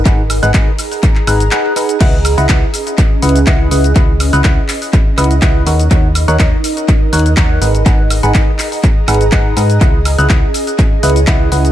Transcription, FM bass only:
X:1
M:4/4
L:1/16
Q:"Swing 16ths" 1/4=123
K:C#dor
V:1 name="FM bass" clef=bass
G,,,3 G,,, G,,, z4 z G,,,2 z4 | C,,3 C,, C,, z4 z C,,2 C,,2 C,,2 | C,,3 C,, C,, z4 z C,,2 C,,2 D,,2 | D,,3 D,, D,, z4 z D,,2 D,,2 G,,,2 |
G,,,3 G,,, z6 G,,,2 G,,,2 G,,2 | C,,3 C,, C,, z4 z C,,2 C,,2 C,,2 |]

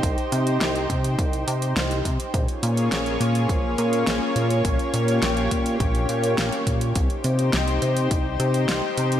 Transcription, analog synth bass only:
X:1
M:4/4
L:1/8
Q:1/4=104
K:Cphr
V:1 name="Analog synth bass" clef=bass
C,, C, C,, C, C,, C, C,, C, | B,,, B,, B,,, B,, B,,, B,, B,,, B,, | B,,, B,, B,,, B,, B,,, B,, B,,, B,, | C,, C, C,, C, C,, C, C,, C, |]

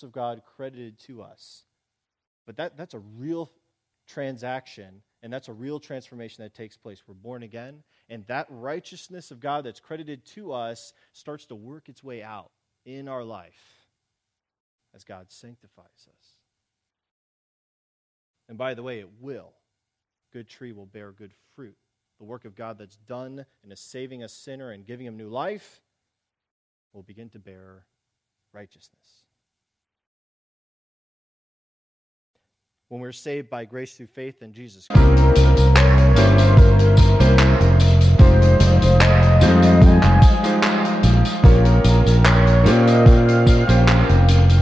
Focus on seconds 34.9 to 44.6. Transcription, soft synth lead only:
X:1
M:4/4
L:1/16
Q:"Swing 16ths" 1/4=74
K:Bbdor
V:1 name="Soft synth lead"
B4 d3 c B6 z2 | c4 e4 a4 z4 | B4 d3 e f6 z2 |]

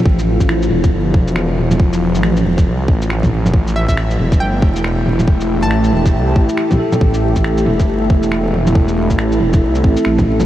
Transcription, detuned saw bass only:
X:1
M:4/4
L:1/16
Q:"Swing 16ths" 1/4=138
K:Am
V:1 name="Detuned saw bass" clef=bass
A,,,3 A,,,3 E,,,2 G,,,2 E,,,6- | E,,,3 A,,,3 E,,,2 C,,2 A,,,4- A,,, E,,, | A,,,3 A,,,3 E,,,2 G,,,2 E,,,6- | E,,,3 A,,,3 E,,,2 C,,2 A,,, z4 z |
A,,,3 A,,,3 E,,,2 G,,,2 E,,,6- | E,,,3 A,,,3 E,,,2 C,,2 A,,, z A,,,4 |]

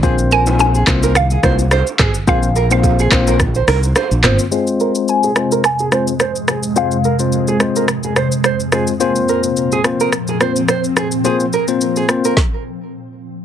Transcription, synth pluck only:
X:1
M:4/4
L:1/16
Q:"Swing 16ths" 1/4=107
K:Fm
V:1 name="Synth pluck"
z2 a2 a4 f8 | f3 f4 z8 z | z4 a4 a8 | f12- f2 z2 |
z16 | z16 |]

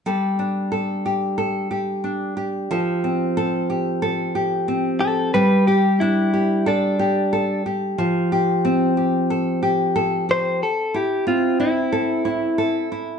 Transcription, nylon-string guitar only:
X:1
M:4/4
L:1/8
Q:"Swing 16ths" 1/4=91
K:Gmix
V:1 name="Nylon-string guitar"
[G,A] D A G A G D G | [F,A] C A G A G C G | G, G D G A G A G | F, G C G A G A G |
z E C E A E A E |]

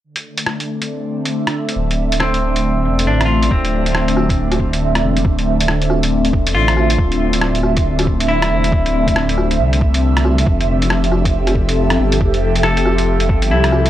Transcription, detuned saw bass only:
X:1
M:4/4
L:1/8
Q:"Swing 16ths" 1/4=138
K:Dm
V:1 name="Detuned saw bass" clef=bass
z8 | D,,,4- D,,, E,,, A,,,2 | D,,,6- D,,, E,,, | D,,,4- D,,, E,,, A,,,2 |
D,,,6- D,,, E,,, | D,,,4 C,,4 | F,,,6- F,,, G,,, | F,,,4- F,,, G,,, C,,2 |]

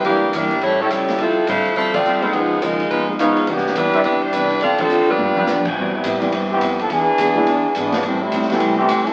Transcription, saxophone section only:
X:1
M:4/4
L:1/8
Q:"Swing" 1/4=210
K:C
V:1 name="Saxophone section"
[E,_B,DG]2 [G,DE_B]2 [A,EG^c] [G,^CEA] [G,A,CE]2 | [F,CEA]2 [A,EFc]2 [A,EFc] [CFAd]2 [A,EFc] | [F,_C_E_A]2 [_A,EF_B]2 [A,EF_c] z [F,A,CE]2 | [E,B,DG]2 [G,DEB]2 [G,DEB] [G,DEc] [G,DEB]2 |
[CFAd] [F,CDA]2 [G,DFB]4 z | z8 | z8 | z8 |]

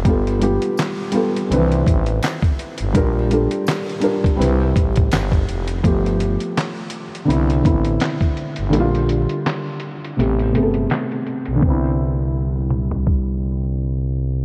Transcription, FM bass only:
X:1
M:4/4
L:1/16
Q:"Swing 16ths" 1/4=83
K:C
V:1 name="FM bass" clef=bass
G,,,3 z4 z C,,2 A,,,2 z3 G,,, | _B,,,3 z4 z C,,2 A,,,2 G,,,2 F,,,2 | G,,,3 z4 z C,,2 A,,,2 z3 G,,, | _B,,,3 z4 z A,,,2 G,,,2 z3 =B,,, |
C,,16 |]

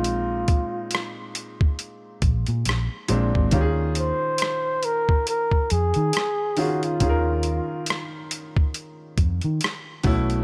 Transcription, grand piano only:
X:1
M:4/4
L:1/8
Q:"Swing 16ths" 1/4=69
K:Bbm
V:1 name="Grand piano"
[B,,A,CE]3 z4 [B,,A,C=D] | [E,DF=GA]4 z3 [E,DFA] | [E,DFAB]4 z3 [=B,,=A,^C=E] |]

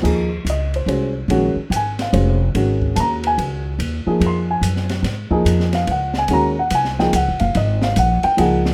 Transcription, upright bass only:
X:1
M:3/4
L:1/8
Q:"Swing" 1/4=144
K:Ebdor
V:1 name="Upright bass" clef=bass
E,,2 D,,2 C,,2 | B,,, z A,,,2 F,,,2 | A,,,2 E,,2 D,,2 | E,, z F,,2 G,,2 |
A,, z F,,2 D,,2 | E,,2 C,,2 (3D,, A,,, G,,, | A,,,2 B,,, z D,,2 |]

